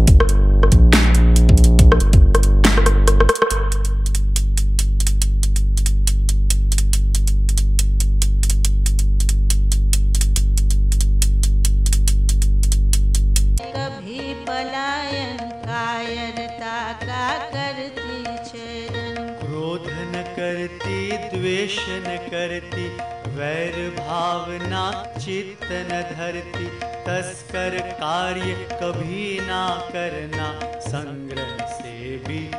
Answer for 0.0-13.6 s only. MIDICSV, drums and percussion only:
0, 0, Header, 1, 2, 480
1, 0, Start_track
1, 0, Key_signature, -2, "minor"
1, 0, Tempo, 428571
1, 85, Time_signature, 4, 2, 24, 8
1, 15222, End_track
2, 0, Start_track
2, 0, Title_t, "Drums"
2, 83, Note_on_c, 9, 42, 72
2, 84, Note_on_c, 9, 36, 110
2, 195, Note_off_c, 9, 42, 0
2, 196, Note_off_c, 9, 36, 0
2, 226, Note_on_c, 9, 37, 80
2, 323, Note_on_c, 9, 42, 54
2, 338, Note_off_c, 9, 37, 0
2, 435, Note_off_c, 9, 42, 0
2, 707, Note_on_c, 9, 37, 54
2, 804, Note_on_c, 9, 36, 59
2, 804, Note_on_c, 9, 42, 54
2, 819, Note_off_c, 9, 37, 0
2, 916, Note_off_c, 9, 36, 0
2, 916, Note_off_c, 9, 42, 0
2, 1044, Note_on_c, 9, 38, 120
2, 1044, Note_on_c, 9, 42, 81
2, 1156, Note_off_c, 9, 38, 0
2, 1156, Note_off_c, 9, 42, 0
2, 1284, Note_on_c, 9, 42, 53
2, 1396, Note_off_c, 9, 42, 0
2, 1525, Note_on_c, 9, 42, 76
2, 1637, Note_off_c, 9, 42, 0
2, 1668, Note_on_c, 9, 36, 99
2, 1764, Note_on_c, 9, 42, 44
2, 1780, Note_off_c, 9, 36, 0
2, 1836, Note_off_c, 9, 42, 0
2, 1836, Note_on_c, 9, 42, 59
2, 1948, Note_off_c, 9, 42, 0
2, 2004, Note_on_c, 9, 42, 81
2, 2005, Note_on_c, 9, 36, 116
2, 2116, Note_off_c, 9, 42, 0
2, 2117, Note_off_c, 9, 36, 0
2, 2147, Note_on_c, 9, 37, 81
2, 2244, Note_on_c, 9, 42, 52
2, 2259, Note_off_c, 9, 37, 0
2, 2356, Note_off_c, 9, 42, 0
2, 2387, Note_on_c, 9, 42, 38
2, 2388, Note_on_c, 9, 36, 101
2, 2499, Note_off_c, 9, 42, 0
2, 2500, Note_off_c, 9, 36, 0
2, 2628, Note_on_c, 9, 37, 54
2, 2628, Note_on_c, 9, 42, 38
2, 2724, Note_off_c, 9, 42, 0
2, 2724, Note_on_c, 9, 42, 53
2, 2740, Note_off_c, 9, 37, 0
2, 2836, Note_off_c, 9, 42, 0
2, 2964, Note_on_c, 9, 38, 117
2, 2964, Note_on_c, 9, 42, 85
2, 3076, Note_off_c, 9, 38, 0
2, 3076, Note_off_c, 9, 42, 0
2, 3108, Note_on_c, 9, 37, 64
2, 3205, Note_off_c, 9, 37, 0
2, 3205, Note_on_c, 9, 37, 66
2, 3205, Note_on_c, 9, 42, 57
2, 3317, Note_off_c, 9, 37, 0
2, 3317, Note_off_c, 9, 42, 0
2, 3444, Note_on_c, 9, 37, 62
2, 3444, Note_on_c, 9, 42, 83
2, 3556, Note_off_c, 9, 37, 0
2, 3556, Note_off_c, 9, 42, 0
2, 3588, Note_on_c, 9, 37, 66
2, 3685, Note_off_c, 9, 37, 0
2, 3685, Note_on_c, 9, 37, 81
2, 3685, Note_on_c, 9, 42, 48
2, 3757, Note_off_c, 9, 42, 0
2, 3757, Note_on_c, 9, 42, 63
2, 3797, Note_off_c, 9, 37, 0
2, 3828, Note_on_c, 9, 37, 85
2, 3869, Note_off_c, 9, 42, 0
2, 3925, Note_on_c, 9, 42, 79
2, 3940, Note_off_c, 9, 37, 0
2, 4037, Note_off_c, 9, 42, 0
2, 4165, Note_on_c, 9, 42, 51
2, 4277, Note_off_c, 9, 42, 0
2, 4309, Note_on_c, 9, 42, 36
2, 4421, Note_off_c, 9, 42, 0
2, 4548, Note_on_c, 9, 42, 35
2, 4645, Note_off_c, 9, 42, 0
2, 4645, Note_on_c, 9, 42, 53
2, 4757, Note_off_c, 9, 42, 0
2, 4884, Note_on_c, 9, 42, 80
2, 4996, Note_off_c, 9, 42, 0
2, 5124, Note_on_c, 9, 42, 52
2, 5236, Note_off_c, 9, 42, 0
2, 5363, Note_on_c, 9, 42, 79
2, 5475, Note_off_c, 9, 42, 0
2, 5603, Note_on_c, 9, 42, 49
2, 5675, Note_off_c, 9, 42, 0
2, 5675, Note_on_c, 9, 42, 62
2, 5787, Note_off_c, 9, 42, 0
2, 5842, Note_on_c, 9, 42, 79
2, 5954, Note_off_c, 9, 42, 0
2, 6083, Note_on_c, 9, 42, 52
2, 6195, Note_off_c, 9, 42, 0
2, 6228, Note_on_c, 9, 42, 37
2, 6340, Note_off_c, 9, 42, 0
2, 6467, Note_on_c, 9, 42, 35
2, 6563, Note_off_c, 9, 42, 0
2, 6563, Note_on_c, 9, 42, 53
2, 6675, Note_off_c, 9, 42, 0
2, 6803, Note_on_c, 9, 42, 79
2, 6915, Note_off_c, 9, 42, 0
2, 7043, Note_on_c, 9, 42, 55
2, 7155, Note_off_c, 9, 42, 0
2, 7284, Note_on_c, 9, 42, 78
2, 7396, Note_off_c, 9, 42, 0
2, 7525, Note_on_c, 9, 42, 47
2, 7595, Note_off_c, 9, 42, 0
2, 7595, Note_on_c, 9, 42, 61
2, 7707, Note_off_c, 9, 42, 0
2, 7764, Note_on_c, 9, 42, 74
2, 7876, Note_off_c, 9, 42, 0
2, 8004, Note_on_c, 9, 42, 51
2, 8116, Note_off_c, 9, 42, 0
2, 8148, Note_on_c, 9, 42, 37
2, 8260, Note_off_c, 9, 42, 0
2, 8387, Note_on_c, 9, 42, 34
2, 8484, Note_off_c, 9, 42, 0
2, 8484, Note_on_c, 9, 42, 53
2, 8596, Note_off_c, 9, 42, 0
2, 8724, Note_on_c, 9, 42, 75
2, 8836, Note_off_c, 9, 42, 0
2, 8964, Note_on_c, 9, 42, 52
2, 9076, Note_off_c, 9, 42, 0
2, 9204, Note_on_c, 9, 42, 74
2, 9316, Note_off_c, 9, 42, 0
2, 9444, Note_on_c, 9, 42, 44
2, 9516, Note_off_c, 9, 42, 0
2, 9516, Note_on_c, 9, 42, 60
2, 9628, Note_off_c, 9, 42, 0
2, 9684, Note_on_c, 9, 42, 70
2, 9796, Note_off_c, 9, 42, 0
2, 9924, Note_on_c, 9, 42, 48
2, 10036, Note_off_c, 9, 42, 0
2, 10067, Note_on_c, 9, 42, 35
2, 10179, Note_off_c, 9, 42, 0
2, 10307, Note_on_c, 9, 42, 34
2, 10404, Note_off_c, 9, 42, 0
2, 10404, Note_on_c, 9, 42, 50
2, 10516, Note_off_c, 9, 42, 0
2, 10643, Note_on_c, 9, 42, 74
2, 10755, Note_off_c, 9, 42, 0
2, 10883, Note_on_c, 9, 42, 49
2, 10995, Note_off_c, 9, 42, 0
2, 11123, Note_on_c, 9, 42, 75
2, 11235, Note_off_c, 9, 42, 0
2, 11364, Note_on_c, 9, 42, 46
2, 11436, Note_off_c, 9, 42, 0
2, 11436, Note_on_c, 9, 42, 58
2, 11548, Note_off_c, 9, 42, 0
2, 11604, Note_on_c, 9, 42, 71
2, 11716, Note_off_c, 9, 42, 0
2, 11845, Note_on_c, 9, 42, 46
2, 11957, Note_off_c, 9, 42, 0
2, 11989, Note_on_c, 9, 42, 33
2, 12101, Note_off_c, 9, 42, 0
2, 12230, Note_on_c, 9, 42, 32
2, 12326, Note_off_c, 9, 42, 0
2, 12326, Note_on_c, 9, 42, 49
2, 12438, Note_off_c, 9, 42, 0
2, 12566, Note_on_c, 9, 42, 74
2, 12678, Note_off_c, 9, 42, 0
2, 12806, Note_on_c, 9, 42, 47
2, 12918, Note_off_c, 9, 42, 0
2, 13045, Note_on_c, 9, 42, 69
2, 13157, Note_off_c, 9, 42, 0
2, 13285, Note_on_c, 9, 42, 43
2, 13358, Note_off_c, 9, 42, 0
2, 13358, Note_on_c, 9, 42, 56
2, 13470, Note_off_c, 9, 42, 0
2, 13526, Note_on_c, 9, 42, 67
2, 13638, Note_off_c, 9, 42, 0
2, 13765, Note_on_c, 9, 42, 48
2, 13877, Note_off_c, 9, 42, 0
2, 13909, Note_on_c, 9, 42, 34
2, 14021, Note_off_c, 9, 42, 0
2, 14149, Note_on_c, 9, 42, 34
2, 14245, Note_off_c, 9, 42, 0
2, 14245, Note_on_c, 9, 42, 48
2, 14357, Note_off_c, 9, 42, 0
2, 14485, Note_on_c, 9, 42, 76
2, 14597, Note_off_c, 9, 42, 0
2, 14724, Note_on_c, 9, 42, 48
2, 14836, Note_off_c, 9, 42, 0
2, 14964, Note_on_c, 9, 42, 73
2, 15076, Note_off_c, 9, 42, 0
2, 15222, End_track
0, 0, End_of_file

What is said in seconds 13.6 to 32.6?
कभी पलायन कायरता का करती छेदन। क्रोध न करती, द्वेष न करती, वैर भावना चित्त न धरती, तस्कर कार्य कभी ना करना, संग्रह से भी